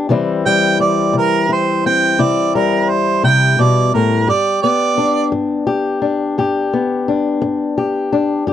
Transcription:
0, 0, Header, 1, 3, 480
1, 0, Start_track
1, 0, Key_signature, 1, "major"
1, 0, Tempo, 697674
1, 73, Time_signature, 12, 3, 24, 8
1, 5864, End_track
2, 0, Start_track
2, 0, Title_t, "Harmonica"
2, 0, Program_c, 0, 22
2, 318, Note_on_c, 0, 79, 106
2, 549, Note_off_c, 0, 79, 0
2, 554, Note_on_c, 0, 74, 76
2, 787, Note_off_c, 0, 74, 0
2, 810, Note_on_c, 0, 70, 88
2, 1035, Note_off_c, 0, 70, 0
2, 1048, Note_on_c, 0, 72, 78
2, 1274, Note_off_c, 0, 72, 0
2, 1281, Note_on_c, 0, 79, 89
2, 1525, Note_on_c, 0, 74, 86
2, 1535, Note_off_c, 0, 79, 0
2, 1750, Note_off_c, 0, 74, 0
2, 1754, Note_on_c, 0, 70, 78
2, 1988, Note_on_c, 0, 72, 82
2, 1999, Note_off_c, 0, 70, 0
2, 2224, Note_off_c, 0, 72, 0
2, 2232, Note_on_c, 0, 79, 108
2, 2484, Note_on_c, 0, 74, 88
2, 2494, Note_off_c, 0, 79, 0
2, 2709, Note_off_c, 0, 74, 0
2, 2713, Note_on_c, 0, 70, 76
2, 2946, Note_off_c, 0, 70, 0
2, 2954, Note_on_c, 0, 74, 93
2, 3178, Note_off_c, 0, 74, 0
2, 3182, Note_on_c, 0, 74, 95
2, 3653, Note_off_c, 0, 74, 0
2, 5864, End_track
3, 0, Start_track
3, 0, Title_t, "Steel-string acoustic guitar"
3, 0, Program_c, 1, 25
3, 0, Note_on_c, 1, 67, 64
3, 62, Note_on_c, 1, 48, 77
3, 69, Note_on_c, 1, 52, 61
3, 73, Note_on_c, 1, 55, 62
3, 78, Note_off_c, 1, 67, 0
3, 78, Note_on_c, 1, 60, 65
3, 80, Note_on_c, 1, 64, 69
3, 315, Note_off_c, 1, 55, 0
3, 318, Note_on_c, 1, 55, 58
3, 500, Note_off_c, 1, 48, 0
3, 540, Note_off_c, 1, 60, 0
3, 548, Note_on_c, 1, 60, 57
3, 781, Note_on_c, 1, 48, 70
3, 1017, Note_off_c, 1, 64, 0
3, 1025, Note_on_c, 1, 64, 60
3, 1219, Note_off_c, 1, 48, 0
3, 1271, Note_off_c, 1, 60, 0
3, 1280, Note_on_c, 1, 60, 56
3, 1500, Note_off_c, 1, 64, 0
3, 1506, Note_on_c, 1, 48, 73
3, 1509, Note_on_c, 1, 64, 67
3, 1753, Note_off_c, 1, 55, 0
3, 1756, Note_on_c, 1, 55, 59
3, 1942, Note_off_c, 1, 48, 0
3, 1997, Note_off_c, 1, 60, 0
3, 2225, Note_on_c, 1, 48, 69
3, 2465, Note_off_c, 1, 48, 0
3, 2468, Note_on_c, 1, 47, 67
3, 2711, Note_off_c, 1, 47, 0
3, 2717, Note_on_c, 1, 45, 61
3, 2923, Note_off_c, 1, 52, 0
3, 2945, Note_off_c, 1, 64, 0
3, 2946, Note_on_c, 1, 43, 70
3, 2947, Note_on_c, 1, 67, 69
3, 2955, Note_off_c, 1, 45, 0
3, 3187, Note_off_c, 1, 55, 0
3, 3190, Note_on_c, 1, 59, 63
3, 3382, Note_off_c, 1, 43, 0
3, 3424, Note_on_c, 1, 62, 65
3, 3659, Note_on_c, 1, 43, 73
3, 3896, Note_off_c, 1, 67, 0
3, 3899, Note_on_c, 1, 67, 70
3, 4098, Note_off_c, 1, 43, 0
3, 4137, Note_off_c, 1, 62, 0
3, 4140, Note_on_c, 1, 62, 57
3, 4389, Note_on_c, 1, 43, 73
3, 4391, Note_off_c, 1, 67, 0
3, 4394, Note_on_c, 1, 67, 68
3, 4625, Note_off_c, 1, 59, 0
3, 4634, Note_on_c, 1, 59, 60
3, 4822, Note_off_c, 1, 43, 0
3, 4864, Note_off_c, 1, 62, 0
3, 4872, Note_on_c, 1, 62, 61
3, 5102, Note_on_c, 1, 43, 80
3, 5347, Note_off_c, 1, 67, 0
3, 5350, Note_on_c, 1, 67, 64
3, 5539, Note_off_c, 1, 43, 0
3, 5582, Note_off_c, 1, 62, 0
3, 5590, Note_on_c, 1, 62, 59
3, 5802, Note_off_c, 1, 62, 0
3, 5803, Note_off_c, 1, 59, 0
3, 5827, Note_on_c, 1, 43, 78
3, 5831, Note_off_c, 1, 67, 0
3, 5834, Note_on_c, 1, 67, 67
3, 5864, Note_off_c, 1, 43, 0
3, 5864, Note_off_c, 1, 67, 0
3, 5864, End_track
0, 0, End_of_file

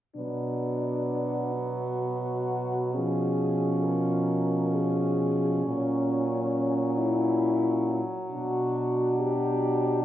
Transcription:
0, 0, Header, 1, 5, 480
1, 0, Start_track
1, 0, Key_signature, 2, "minor"
1, 0, Tempo, 928793
1, 88, Time_signature, 3, 2, 24, 8
1, 1526, Tempo, 900901
1, 2966, Tempo, 890208
1, 4406, Tempo, 859599
1, 5368, End_track
2, 0, Start_track
2, 0, Title_t, "French horn"
2, 0, Program_c, 0, 60
2, 81, Note_on_c, 0, 62, 44
2, 786, Note_off_c, 0, 62, 0
2, 804, Note_on_c, 0, 66, 46
2, 1509, Note_off_c, 0, 66, 0
2, 1521, Note_on_c, 0, 68, 50
2, 1998, Note_on_c, 0, 70, 48
2, 2006, Note_off_c, 0, 68, 0
2, 2482, Note_on_c, 0, 68, 54
2, 2490, Note_off_c, 0, 70, 0
2, 2964, Note_off_c, 0, 68, 0
2, 2967, Note_on_c, 0, 61, 48
2, 3683, Note_on_c, 0, 64, 54
2, 3691, Note_off_c, 0, 61, 0
2, 4258, Note_off_c, 0, 64, 0
2, 4407, Note_on_c, 0, 66, 57
2, 4869, Note_off_c, 0, 66, 0
2, 4888, Note_on_c, 0, 67, 55
2, 5365, Note_off_c, 0, 67, 0
2, 5368, End_track
3, 0, Start_track
3, 0, Title_t, "French horn"
3, 0, Program_c, 1, 60
3, 82, Note_on_c, 1, 59, 39
3, 1520, Note_on_c, 1, 61, 38
3, 1527, Note_off_c, 1, 59, 0
3, 4254, Note_off_c, 1, 61, 0
3, 4394, Note_on_c, 1, 62, 42
3, 5368, Note_off_c, 1, 62, 0
3, 5368, End_track
4, 0, Start_track
4, 0, Title_t, "French horn"
4, 0, Program_c, 2, 60
4, 90, Note_on_c, 2, 54, 32
4, 1533, Note_on_c, 2, 53, 30
4, 1541, Note_off_c, 2, 54, 0
4, 2962, Note_off_c, 2, 53, 0
4, 2965, Note_on_c, 2, 54, 32
4, 5368, Note_off_c, 2, 54, 0
4, 5368, End_track
5, 0, Start_track
5, 0, Title_t, "French horn"
5, 0, Program_c, 3, 60
5, 89, Note_on_c, 3, 47, 36
5, 2946, Note_off_c, 3, 47, 0
5, 2967, Note_on_c, 3, 46, 39
5, 4237, Note_off_c, 3, 46, 0
5, 4405, Note_on_c, 3, 47, 44
5, 5368, Note_off_c, 3, 47, 0
5, 5368, End_track
0, 0, End_of_file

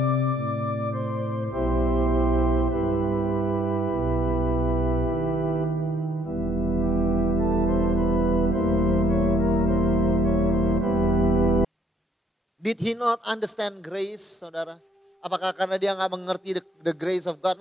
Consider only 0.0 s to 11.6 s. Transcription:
0, 0, Header, 1, 2, 480
1, 0, Start_track
1, 0, Key_signature, 1, "minor"
1, 0, Tempo, 1178782
1, 620, Time_signature, 4, 2, 24, 8
1, 2545, Tempo, 1140684
1, 4817, End_track
2, 0, Start_track
2, 0, Title_t, "Pipe organ"
2, 0, Program_c, 0, 19
2, 0, Note_on_c, 0, 48, 90
2, 0, Note_on_c, 0, 74, 123
2, 129, Note_off_c, 0, 48, 0
2, 143, Note_on_c, 0, 45, 82
2, 363, Note_off_c, 0, 74, 0
2, 382, Note_on_c, 0, 72, 93
2, 585, Note_off_c, 0, 72, 0
2, 606, Note_off_c, 0, 45, 0
2, 621, Note_on_c, 0, 35, 76
2, 621, Note_on_c, 0, 47, 70
2, 622, Note_on_c, 0, 64, 82
2, 622, Note_on_c, 0, 67, 77
2, 622, Note_on_c, 0, 72, 106
2, 1089, Note_off_c, 0, 35, 0
2, 1089, Note_off_c, 0, 47, 0
2, 1089, Note_off_c, 0, 67, 0
2, 1090, Note_off_c, 0, 64, 0
2, 1090, Note_off_c, 0, 72, 0
2, 1107, Note_on_c, 0, 43, 63
2, 1107, Note_on_c, 0, 64, 49
2, 1107, Note_on_c, 0, 71, 68
2, 1109, Note_on_c, 0, 67, 54
2, 1575, Note_off_c, 0, 43, 0
2, 1589, Note_on_c, 0, 35, 69
2, 1589, Note_on_c, 0, 47, 70
2, 2053, Note_off_c, 0, 35, 0
2, 2053, Note_off_c, 0, 47, 0
2, 2068, Note_on_c, 0, 51, 62
2, 2293, Note_off_c, 0, 64, 0
2, 2293, Note_off_c, 0, 71, 0
2, 2294, Note_off_c, 0, 67, 0
2, 2532, Note_off_c, 0, 51, 0
2, 2546, Note_on_c, 0, 55, 52
2, 2547, Note_on_c, 0, 28, 59
2, 2547, Note_on_c, 0, 59, 49
2, 2548, Note_on_c, 0, 40, 60
2, 2548, Note_on_c, 0, 64, 52
2, 2786, Note_on_c, 0, 67, 93
2, 2991, Note_off_c, 0, 67, 0
2, 3026, Note_on_c, 0, 69, 81
2, 3129, Note_off_c, 0, 69, 0
2, 3146, Note_on_c, 0, 72, 99
2, 3250, Note_off_c, 0, 72, 0
2, 3265, Note_on_c, 0, 71, 93
2, 3470, Note_off_c, 0, 71, 0
2, 3492, Note_off_c, 0, 28, 0
2, 3492, Note_off_c, 0, 55, 0
2, 3492, Note_off_c, 0, 59, 0
2, 3493, Note_off_c, 0, 40, 0
2, 3493, Note_off_c, 0, 64, 0
2, 3504, Note_on_c, 0, 64, 53
2, 3505, Note_on_c, 0, 28, 59
2, 3505, Note_on_c, 0, 40, 59
2, 3505, Note_on_c, 0, 55, 52
2, 3505, Note_on_c, 0, 58, 52
2, 3505, Note_on_c, 0, 72, 106
2, 3709, Note_off_c, 0, 72, 0
2, 3743, Note_on_c, 0, 73, 93
2, 3846, Note_off_c, 0, 73, 0
2, 3871, Note_on_c, 0, 70, 90
2, 3971, Note_off_c, 0, 70, 0
2, 3989, Note_on_c, 0, 72, 94
2, 4193, Note_off_c, 0, 72, 0
2, 4228, Note_on_c, 0, 73, 92
2, 4330, Note_off_c, 0, 73, 0
2, 4344, Note_on_c, 0, 72, 90
2, 4448, Note_off_c, 0, 64, 0
2, 4448, Note_off_c, 0, 72, 0
2, 4449, Note_off_c, 0, 28, 0
2, 4449, Note_off_c, 0, 40, 0
2, 4449, Note_off_c, 0, 55, 0
2, 4449, Note_off_c, 0, 58, 0
2, 4467, Note_on_c, 0, 40, 58
2, 4467, Note_on_c, 0, 71, 105
2, 4468, Note_on_c, 0, 55, 46
2, 4468, Note_on_c, 0, 64, 69
2, 4469, Note_on_c, 0, 28, 62
2, 4469, Note_on_c, 0, 67, 79
2, 4470, Note_on_c, 0, 59, 49
2, 4817, Note_off_c, 0, 28, 0
2, 4817, Note_off_c, 0, 40, 0
2, 4817, Note_off_c, 0, 55, 0
2, 4817, Note_off_c, 0, 59, 0
2, 4817, Note_off_c, 0, 64, 0
2, 4817, Note_off_c, 0, 67, 0
2, 4817, Note_off_c, 0, 71, 0
2, 4817, End_track
0, 0, End_of_file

